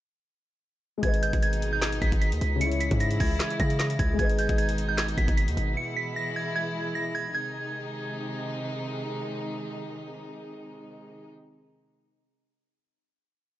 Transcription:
0.98 2.55 G#3 medium
0.98 2.57 G#4 medium
1.03 1.32 G#1 loud
1.03 2.59 B2 medium
1.03 2.59 D#3 medium
1.03 2.59 G#3 medium
1.03 2.59 D#4 medium
1.03 2.59 B4 medium
1.03 1.22 G#6 loud
1.03 kick loud
1.03 closed hi-hat medium
1.08 2.61 D#5 medium
1.14 closed hi-hat medium
1.23 1.41 G6 medium
1.23 closed hi-hat medium
1.33 1.99 G#1 loud
1.33 kick loud
1.33 closed hi-hat medium
1.42 1.71 G#6 medium
1.42 closed hi-hat medium
1.53 closed hi-hat medium
1.62 closed hi-hat medium
1.73 1.81 G6 medium
1.82 2.01 G#6 medium
1.82 snare loud
1.82 clap loud
1.82 closed hi-hat medium
1.93 closed hi-hat medium
2.02 2.12 G#1 loud
2.02 2.20 B6 medium
2.02 kick medium
2.02 closed hi-hat medium
2.12 2.33 G#1 loud
2.12 kick loud
2.12 closed hi-hat medium
2.21 2.59 B6 medium
2.21 closed hi-hat medium
2.32 2.41 D#2 loud
2.32 closed hi-hat medium
2.41 2.89 C#2 loud
2.41 closed hi-hat medium
2.56 4.13 C#3 medium
2.56 4.12 G#3 medium
2.61 4.17 C#3 medium
2.61 4.17 E3 medium
2.61 5.74 G#3 medium
2.61 4.17 E4 medium
2.61 2.80 C#7 medium
2.61 closed hi-hat medium
2.66 4.19 C#5 medium
2.72 closed hi-hat medium
2.81 2.99 B6 medium
2.81 closed hi-hat medium
2.91 3.19 G#2 loud
2.91 kick loud
2.91 closed hi-hat medium
3.00 3.19 A#6 medium
3.00 closed hi-hat medium
3.11 closed hi-hat medium
3.20 3.39 C#2 loud
3.20 3.57 G#6 medium
3.20 kick medium
3.20 open hi-hat medium
3.40 snare loud
3.40 clap loud
3.40 closed hi-hat medium
3.50 closed hi-hat medium
3.60 3.98 C#3 loud
3.60 3.78 A#6 medium
3.60 kick medium
3.60 closed hi-hat medium
3.70 closed hi-hat medium
3.79 3.98 A#6 medium
3.79 snare loud
3.79 clap medium
3.79 closed hi-hat medium
3.90 closed hi-hat medium
3.99 4.18 C#2 loud
3.99 4.18 G#6 medium
3.99 kick medium
3.99 closed hi-hat medium
4.14 5.71 G#3 medium
4.14 5.73 G#4 medium
4.19 4.48 G#1 loud
4.19 7.32 B2 medium
4.19 5.75 D#3 medium
4.19 5.75 D#4 medium
4.19 5.75 B4 medium
4.19 4.38 G#6 loud
4.19 kick loud
4.19 closed hi-hat medium
4.24 5.76 D#5 medium
4.29 closed hi-hat medium
4.39 4.57 G6 medium
4.39 closed hi-hat medium
4.49 5.15 G#1 loud
4.49 kick loud
4.49 closed hi-hat medium
4.58 4.87 G#6 medium
4.58 closed hi-hat medium
4.69 closed hi-hat medium
4.78 closed hi-hat medium
4.89 4.97 G6 medium
4.98 5.16 G#6 medium
4.98 snare loud
4.98 clap loud
4.98 closed hi-hat medium
5.09 closed hi-hat medium
5.18 5.28 G#1 loud
5.18 5.36 B6 medium
5.18 kick medium
5.18 closed hi-hat medium
5.28 5.49 G#1 loud
5.28 kick loud
5.28 closed hi-hat medium
5.37 5.74 B6 medium
5.37 closed hi-hat medium
5.48 5.56 D#2 loud
5.48 closed hi-hat medium
5.57 5.76 G#1 loud
5.57 closed hi-hat medium
5.77 7.33 E3 medium
5.77 7.33 G#3 medium
5.77 7.33 E4 medium
5.77 5.96 C#7 medium
5.96 6.15 B6 medium
6.16 6.35 A#6 medium
6.36 6.54 G#6 medium
6.56 6.93 G#6 medium
6.95 7.14 A#6 medium
7.15 7.33 G#6 medium
7.35 11.27 C3 medium
7.35 11.27 D#3 medium
7.35 11.27 G#3 medium
7.35 11.27 D#4 medium
7.35 8.49 G#6 medium

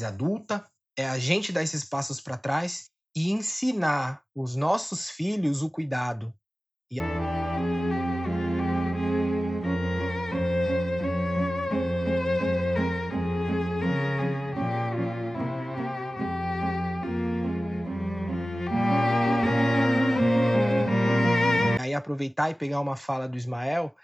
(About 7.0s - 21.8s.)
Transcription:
7.00 7.59 E2 soft
7.00 7.57 E3 soft
7.00 7.58 D4 soft
7.00 7.21 A4 medium
7.22 7.59 G4 medium
7.56 9.64 F2 medium
7.56 8.27 F3 soft
7.56 8.25 C4 medium
7.56 7.92 G#4 medium
7.91 8.28 G4 medium
8.25 8.93 G#3 soft
8.25 8.94 C4 medium
8.25 8.61 F4 medium
8.59 8.94 G4 medium
8.94 9.61 G#3 medium
8.94 9.62 C4 medium
8.94 9.29 G#4 medium
9.62 10.25 F2 medium
9.62 9.70 F3 medium
9.62 9.73 C#4 medium
9.62 10.34 A#4 medium
9.97 10.05 F3 soft
9.97 10.08 C#4 soft
10.30 10.94 F2 medium
10.30 10.38 F3 soft
10.30 10.40 C#4 medium
10.30 11.05 C5 medium
10.66 10.74 F3 soft
10.66 10.77 C#4 medium
11.00 11.63 F2 medium
11.00 11.08 F3 medium
11.00 11.11 C#4 soft
11.00 11.75 C#5 medium
11.35 11.43 F3 soft
11.39 11.47 C#4 soft
11.71 12.33 F2 medium
11.71 11.79 G#3 medium
11.71 11.80 C4 medium
11.71 12.78 C5 medium
12.06 12.14 G#3 soft
12.06 12.14 C4 soft
12.40 13.04 F2 medium
12.40 12.49 G#3 soft
12.40 12.48 C4 soft
12.76 12.85 G#3 soft
12.76 12.86 C4 medium
12.76 13.12 A#4 medium
13.11 13.75 F2 medium
13.11 13.21 G#3 soft
13.11 13.20 C4 medium
13.11 13.83 G#4 medium
13.48 13.56 G#3 soft
13.48 13.56 C4 soft
13.81 14.48 C#3 medium
13.81 13.92 F3 medium
13.81 13.89 C4 medium
13.81 14.20 A#4 medium
14.18 14.28 F3 soft
14.18 14.26 C4 soft
14.18 14.54 G#4 medium
14.55 15.27 A#2 medium
14.55 14.64 C#4 soft
14.55 14.96 G4 medium
14.59 14.67 F3 soft
14.94 15.06 F3 soft
14.94 15.05 C#4 soft
14.94 15.36 F4 medium
15.35 16.10 C3 medium
15.35 15.43 C4 soft
15.35 15.76 E4 medium
15.40 15.48 A#3 soft
15.75 15.86 A#3 soft
15.75 15.84 C4 soft
15.75 16.15 G4 medium
16.16 16.28 G#3 soft
16.16 16.27 C4 soft
16.16 17.05 G4 medium
16.21 16.95 F2 soft
16.61 16.69 G#3 soft
16.61 16.70 C4 soft
17.01 17.78 F2 soft
17.01 17.48 A#3 soft
17.01 17.09 C4 soft
17.01 17.87 F4 medium
17.44 17.86 G#3 soft
17.44 17.52 C4 soft
17.86 18.62 F2 medium
17.86 18.32 G3 medium
17.86 17.94 C4 soft
18.28 18.70 F3 soft
18.28 18.36 C4 soft
18.28 18.68 F4 medium
18.67 18.92 A#3 medium
18.67 19.45 G4 loud
18.71 19.37 A#2 medium
18.71 19.06 G3 medium
18.90 19.09 C#4 medium
19.07 19.28 A#3 medium
19.07 19.48 A#3 medium
19.27 19.45 C#4 medium
19.44 20.09 A#2 medium
19.44 19.66 A#3 medium
19.44 19.85 C#4 medium
19.44 20.19 A#4 loud
19.64 19.83 C#4 medium
19.81 20.00 A#3 medium
19.81 20.20 C4 medium
19.99 20.16 C#4 medium
20.17 20.81 A#2 medium
20.17 20.38 A#3 medium
20.17 20.56 A#3 medium
20.17 20.89 C5 loud
20.36 20.53 C#4 medium
20.52 20.88 G#3 medium
20.52 20.71 A#3 medium
20.70 20.87 C#4 medium
20.87 21.52 A#2 medium
20.87 21.25 G3 medium
20.87 21.08 A#3 medium
20.87 21.78 A#4 loud
21.07 21.26 C4 medium
21.24 21.62 F3 medium
21.24 21.44 A#3 medium
21.43 21.58 C4 medium
21.59 21.78 A#2 medium
21.59 21.78 G3 medium
21.59 21.77 A#3 medium

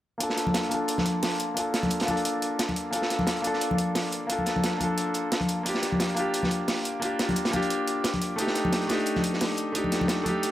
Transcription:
0.18 0.68 A#3 medium
0.18 0.69 D4 medium
0.18 0.70 F4 medium
0.18 kick loud
0.18 closed hi-hat medium
0.23 0.71 A4 medium
0.30 snare soft
0.37 kick medium
0.37 snare soft
0.37 closed hi-hat medium
0.47 high conga medium
0.54 snare medium
0.54 closed hi-hat medium
0.63 closed hi-hat soft
0.69 1.53 A#3 medium
0.69 1.54 D4 medium
0.69 1.56 F4 medium
0.69 closed hi-hat medium
0.74 1.56 A4 medium
0.88 closed hi-hat medium
0.98 snare soft
0.98 high conga medium
1.06 kick loud
1.06 closed hi-hat medium
1.23 snare loud
1.23 closed hi-hat medium
1.23 open hi-hat medium
1.40 closed hi-hat medium
1.54 2.04 A#3 medium
1.54 2.06 D4 medium
1.54 2.07 F4 medium
1.54 kick loud
1.54 closed hi-hat medium
1.60 2.08 A4 medium
1.74 snare medium
1.74 closed hi-hat medium
1.83 closed hi-hat soft
1.83 high conga medium
1.90 closed hi-hat medium
2.00 snare medium
2.00 closed hi-hat medium
2.05 2.89 A#3 medium
2.05 2.91 D4 medium
2.05 2.92 F4 medium
2.05 closed hi-hat medium
2.05 closed hi-hat soft
2.05 high conga medium
2.11 2.93 A4 medium
2.17 closed hi-hat medium
2.25 closed hi-hat medium
2.42 closed hi-hat medium
2.59 snare loud
2.59 closed hi-hat medium
2.68 kick medium
2.68 closed hi-hat soft
2.68 high conga medium
2.76 closed hi-hat medium
2.91 3.40 A#3 medium
2.91 3.42 D4 medium
2.91 3.43 F4 medium
2.91 kick loud
2.91 closed hi-hat medium
2.96 3.44 A4 medium
3.02 snare soft
3.10 kick medium
3.10 snare soft
3.10 closed hi-hat medium
3.19 high conga medium
3.27 snare loud
3.27 closed hi-hat medium
3.37 closed hi-hat soft
3.42 4.25 A#3 medium
3.42 4.27 D4 medium
3.42 4.28 F4 medium
3.42 closed hi-hat medium
3.47 4.29 A4 medium
3.53 snare soft
3.61 closed hi-hat medium
3.71 high conga medium
3.78 kick loud
3.78 closed hi-hat medium
3.95 snare loud
3.95 closed hi-hat medium
3.95 open hi-hat medium
4.12 closed hi-hat medium
4.27 4.77 A#3 medium
4.27 4.78 D4 medium
4.27 4.79 F4 medium
4.27 kick loud
4.27 closed hi-hat medium
4.32 4.80 A4 medium
4.39 high conga medium
4.46 snare soft
4.46 closed hi-hat medium
4.56 high conga medium
4.64 snare loud
4.64 closed hi-hat medium
4.78 5.62 A#3 medium
4.78 5.64 D4 medium
4.78 5.65 F4 medium
4.78 kick medium
4.78 closed hi-hat medium
4.78 high conga medium
4.84 5.65 A4 medium
4.98 closed hi-hat medium
5.14 closed hi-hat medium
5.32 snare loud
5.32 closed hi-hat medium
5.41 kick loud
5.41 closed hi-hat soft
5.41 high conga medium
5.49 closed hi-hat medium
5.63 6.13 A#3 medium
5.63 6.15 D4 medium
5.63 6.16 F4 medium
5.63 kick loud
5.63 closed hi-hat medium
5.69 6.17 G4 medium
5.74 snare soft
5.83 kick medium
5.83 snare soft
5.83 closed hi-hat medium
5.92 high conga medium
6.00 snare loud
6.00 closed hi-hat medium
6.09 closed hi-hat soft
6.14 6.98 A#3 medium
6.14 7.00 D4 medium
6.14 7.01 F4 medium
6.14 closed hi-hat medium
6.20 7.02 G4 medium
6.34 closed hi-hat medium
6.43 snare soft
6.43 high conga medium
6.51 kick medium
6.51 closed hi-hat medium
6.68 snare loud
6.68 closed hi-hat medium
6.68 open hi-hat medium
6.85 closed hi-hat medium
7.00 7.49 A#3 medium
7.00 7.51 D4 medium
7.00 7.52 F4 medium
7.00 kick loud
7.00 closed hi-hat medium
7.05 7.53 G4 medium
7.19 snare loud
7.19 closed hi-hat medium
7.29 closed hi-hat soft
7.29 high conga medium
7.36 closed hi-hat medium
7.45 snare loud
7.45 closed hi-hat medium
7.51 8.35 A#3 medium
7.51 8.36 D4 medium
7.51 8.37 F4 medium
7.51 closed hi-hat soft
7.51 closed hi-hat medium
7.51 high conga medium
7.56 8.38 G4 medium
7.63 closed hi-hat medium
7.70 closed hi-hat medium
7.88 closed hi-hat medium
8.04 snare loud
8.04 closed hi-hat medium
8.14 kick medium
8.14 closed hi-hat soft
8.14 high conga medium
8.22 closed hi-hat medium
8.36 8.86 A3 medium
8.36 8.87 D4 medium
8.36 8.88 D#4 medium
8.36 kick loud
8.36 closed hi-hat medium
8.41 8.89 G4 medium
8.47 snare medium
8.55 kick medium
8.55 snare soft
8.55 closed hi-hat medium
8.65 high conga medium
8.73 snare loud
8.73 closed hi-hat medium
8.81 closed hi-hat soft
8.87 9.71 A3 medium
8.87 9.73 D4 medium
8.87 9.74 D#4 medium
8.87 snare loud
8.87 closed hi-hat medium
8.93 9.75 G4 medium
8.99 closed hi-hat soft
9.06 closed hi-hat medium
9.15 snare soft
9.15 high conga medium
9.24 kick medium
9.24 closed hi-hat medium
9.33 snare soft
9.41 snare loud
9.41 closed hi-hat medium
9.41 open hi-hat medium
9.57 closed hi-hat medium
9.72 10.22 A3 medium
9.72 10.24 D4 medium
9.72 10.25 D#4 medium
9.72 kick loud
9.72 closed hi-hat medium
9.78 10.26 G4 medium
9.84 high conga medium
9.92 snare soft
9.92 closed hi-hat medium
10.01 high conga medium
10.08 snare loud
10.08 closed hi-hat medium
10.24 10.51 A3 medium
10.24 10.51 D4 medium
10.24 10.51 D#4 medium
10.24 kick medium
10.24 closed hi-hat medium
10.24 high conga medium
10.29 10.51 G4 medium
10.43 closed hi-hat medium
10.43 swell medium

